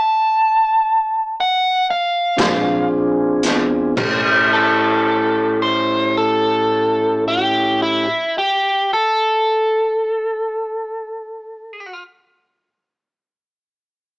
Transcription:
Already playing: overdriven electric guitar A5
1.40 overdriven electric guitar F#5
1.90 overdriven electric guitar F5
2.36 tine electric piano A#1, tonewheel organ C4 D4 F4 G#4, kick, snare, closed hi-hat
3.43 tine electric piano E2, snare, closed hi-hat
3.96 tine electric piano A2, tonewheel organ A3 C#4 E4 G4, kick, crash
4.53 overdriven electric guitar A4
5.62 overdriven electric guitar C5
6.17 overdriven electric guitar A4
7.28 overdriven electric guitar G4
7.82 overdriven electric guitar E4
8.38 overdriven electric guitar G4
8.93 overdriven electric guitar A4

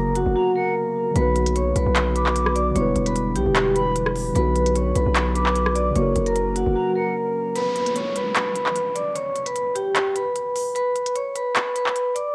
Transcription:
Already playing: 808-style bass F#1, synth keys C#3 F#3 A#3 F#4 A#4, ambient pad C#3 A#3 F#4, vibraphone A#4 A#5
0.16 vibraphone F#4 F#5, closed hi-hat
0.26 808-style bass F#1
0.35 vibraphone F#4 F#5, flute A#5
0.56 vibraphone A#4 A#5, flute F#5
1.10 synth keys D3 F#3
1.15 808-style bass B1, ambient pad D3 B3, synth keys B3 F#4, vibraphone B4 B5, closed hi-hat
1.21 synth keys B4
1.36 closed hi-hat
1.46 closed hi-hat
1.55 vibraphone C#5 C#6, closed hi-hat
1.76 808-style bass B1, vibraphone B4 B5, closed hi-hat
1.86 808-style bass B1
1.96 clap, closed hi-hat
2.15 vibraphone B4 B5, flute D6, closed hi-hat
2.26 clap
2.36 closed hi-hat
2.46 cross-stick
2.55 vibraphone D5 D6, closed hi-hat
2.71 synth keys D3 G3
2.75 808-style bass E1, ambient pad E3 D4 G4, synth keys B3 E4, vibraphone C#5 C#6, closed hi-hat
2.81 synth keys B4
2.96 808-style bass E1, closed hi-hat
3.06 vibraphone B4 B5, closed hi-hat
3.16 closed hi-hat
3.35 808-style bass B1, vibraphone G4 G5, closed hi-hat
3.46 808-style bass E1
3.56 vibraphone G4 G5, clap, closed hi-hat
3.75 vibraphone B4 B5, flute B5, closed hi-hat
3.96 closed hi-hat
4.06 cross-stick
4.16 open hi-hat
4.30 synth keys D3 F#3
4.35 808-style bass B1, ambient pad F#3 B4, synth keys B3 F#4, vibraphone B4 B5, closed hi-hat
4.41 synth keys B4
4.56 closed hi-hat
4.66 closed hi-hat
4.76 vibraphone C#5 C#6, closed hi-hat
4.96 808-style bass B1, vibraphone B4 B5, closed hi-hat
5.06 808-style bass B1
5.16 clap, closed hi-hat
5.35 vibraphone B4 B5, flute D6, closed hi-hat
5.46 clap
5.56 closed hi-hat
5.66 cross-stick
5.75 vibraphone D5 D6, closed hi-hat
5.90 synth keys C#3 F#3
5.96 808-style bass F#1, ambient pad F#3 C#4 A#4, synth keys A#3 F#4, vibraphone C#5 C#6, closed hi-hat
6.01 synth keys A#4
6.16 808-style bass F#1, closed hi-hat
6.26 vibraphone A#4 A#5, closed hi-hat
6.36 closed hi-hat
6.56 vibraphone F#4 F#5, closed hi-hat
6.66 808-style bass F#1
6.75 vibraphone F#4 F#5, flute A#5
6.96 vibraphone A#4 A#5, flute F#5
7.55 vibraphone B4 B5, closed hi-hat, downlifter
7.76 closed hi-hat
7.86 closed hi-hat
7.95 vibraphone C#5 C#6, closed hi-hat
8.16 vibraphone B4 B5, closed hi-hat
8.36 clap, closed hi-hat
8.55 vibraphone B4 B5, closed hi-hat
8.66 clap
8.76 closed hi-hat
8.95 vibraphone D5 D6, closed hi-hat
9.15 vibraphone C#5 C#6, closed hi-hat
9.36 closed hi-hat
9.46 vibraphone B4 B5, closed hi-hat
9.56 closed hi-hat
9.75 vibraphone G4 G5, closed hi-hat
9.96 vibraphone G4 G5, clap, closed hi-hat
10.16 vibraphone B4 B5, closed hi-hat
10.36 closed hi-hat
10.56 open hi-hat
10.75 vibraphone B4 B5, closed hi-hat
10.96 closed hi-hat
11.06 closed hi-hat
11.15 vibraphone C#5 C#6, closed hi-hat
11.36 vibraphone B4 B5, closed hi-hat
11.56 clap, closed hi-hat
11.76 vibraphone B4 B5, closed hi-hat
11.86 clap
11.96 closed hi-hat
12.15 vibraphone D5 D6, closed hi-hat

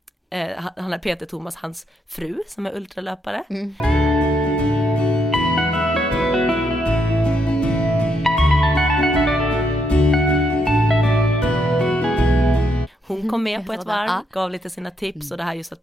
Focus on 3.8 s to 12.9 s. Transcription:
3.83 upright bass D2, steel-string acoustic guitar D3 A3 D4 F#4, pedal steel guitar A4
4.21 steel-string acoustic guitar D3 A3 D4 F#4
4.44 steel-string acoustic guitar A3 D4 F#4
4.58 upright bass A1, steel-string acoustic guitar D3 A3 D4 F#4
4.96 steel-string acoustic guitar D3 A3 D4 F#4
5.33 steel-string acoustic guitar E2 B2 E3 G#3 B3 E4, upright bass E2, pedal steel guitar B5
5.57 steel-string acoustic guitar E3 G#3 B3 E4, pedal steel guitar F#5
5.72 steel-string acoustic guitar E3 G#3 B3 E4, pedal steel guitar E5
5.94 steel-string acoustic guitar E3 G#3 B3 E4, pedal steel guitar C#5
6.11 upright bass B1, steel-string acoustic guitar E2 B2 E3 G#3 B3 E4, pedal steel guitar B4
6.34 pedal steel guitar F#4
6.49 steel-string acoustic guitar E3 G#3 B3 E4, pedal steel guitar E4
6.71 pedal steel guitar E4
6.86 upright bass A1, steel-string acoustic guitar A2 E3 A3 C#4 E4
7.24 steel-string acoustic guitar E3 A3 C#4 E4
7.47 steel-string acoustic guitar A3 C#4 E4
7.62 upright bass E1, steel-string acoustic guitar A2 E3 A3 C#4 E4
7.99 steel-string acoustic guitar E3 A3 C#4 E4
8.26 pedal steel guitar B5
8.37 upright bass D2, steel-string acoustic guitar D3 A3 D4 F#4, pedal steel guitar C#6
8.51 pedal steel guitar B5
8.63 pedal steel guitar A5
8.75 steel-string acoustic guitar D3 A3 D4 F#4, pedal steel guitar F#5
8.90 pedal steel guitar A5
8.97 steel-string acoustic guitar A3 D4 F#4
9.03 pedal steel guitar F#5
9.13 upright bass A1, steel-string acoustic guitar D3 A3 D4 F#4, pedal steel guitar E5
9.27 pedal steel guitar D5
9.40 pedal steel guitar A4
9.51 steel-string acoustic guitar D3 A3 D4 F#4
9.90 upright bass D2, steel-string acoustic guitar D3 A3 D4 F#4
10.13 steel-string acoustic guitar A3 D4 F#4, pedal steel guitar F#5
10.27 steel-string acoustic guitar D3 A3 D4 F#4
10.50 steel-string acoustic guitar A3 D4 F#4
10.65 upright bass A1, steel-string acoustic guitar D3 A3 D4 F#4, pedal steel guitar A5
10.91 pedal steel guitar E5
11.03 steel-string acoustic guitar D3 A3 D4 F#4, pedal steel guitar D5
11.42 steel-string acoustic guitar E2 B2 E3 G#3 B3 E4, upright bass E2, pedal steel guitar B4
11.79 steel-string acoustic guitar E3 G#3 B3 E4, pedal steel guitar F#4
12.01 steel-string acoustic guitar E3 G#3 B3 E4, pedal steel guitar G#4
12.17 upright bass B1, steel-string acoustic guitar E2 B2 E3 G#3 B3 E4
12.54 steel-string acoustic guitar E3 G#3 B3 E4

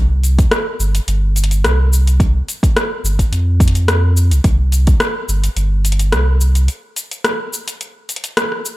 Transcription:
Already playing: sub bass C2
0.23 closed hi-hat, shaker
0.39 kick, closed hi-hat, shaker
0.51 cross-stick, closed hi-hat, shaker
0.79 sub bass G1, shaker
0.95 closed hi-hat, shaker
1.07 sub bass G1, closed hi-hat, shaker
1.36 closed hi-hat, shaker
1.44 closed hi-hat
1.51 closed hi-hat, shaker
1.64 sub bass C2, cross-stick, closed hi-hat, shaker
1.93 shaker
2.07 closed hi-hat, shaker
2.20 kick, closed hi-hat, shaker
2.48 closed hi-hat, shaker
2.63 kick, closed hi-hat, shaker
2.77 cross-stick, closed hi-hat, shaker
3.04 sub bass G1, shaker
3.19 kick, closed hi-hat, shaker
3.32 sub bass F2, closed hi-hat, shaker
3.60 kick, closed hi-hat, shaker
3.68 closed hi-hat
3.75 closed hi-hat, shaker
3.88 cross-stick, closed hi-hat, shaker
4.17 shaker
4.31 sub bass C2, closed hi-hat, shaker
4.44 sub bass C2, kick, closed hi-hat, shaker
4.72 closed hi-hat, shaker
4.87 kick, closed hi-hat, shaker
5.00 cross-stick, closed hi-hat, shaker
5.28 sub bass G1, shaker
5.44 closed hi-hat, shaker
5.56 sub bass G1, closed hi-hat, shaker
5.85 closed hi-hat, shaker
5.92 closed hi-hat
5.99 closed hi-hat, shaker
6.12 sub bass C2, cross-stick, closed hi-hat, shaker
6.41 shaker
6.55 closed hi-hat, shaker
6.68 closed hi-hat, shaker
6.96 closed hi-hat, shaker
7.11 closed hi-hat, shaker
7.25 cross-stick, closed hi-hat, shaker
7.53 shaker
7.68 closed hi-hat, shaker
7.81 closed hi-hat, shaker
8.09 closed hi-hat, shaker
8.16 closed hi-hat
8.24 closed hi-hat, shaker
8.37 cross-stick, closed hi-hat, shaker
8.52 cross-stick
8.65 shaker

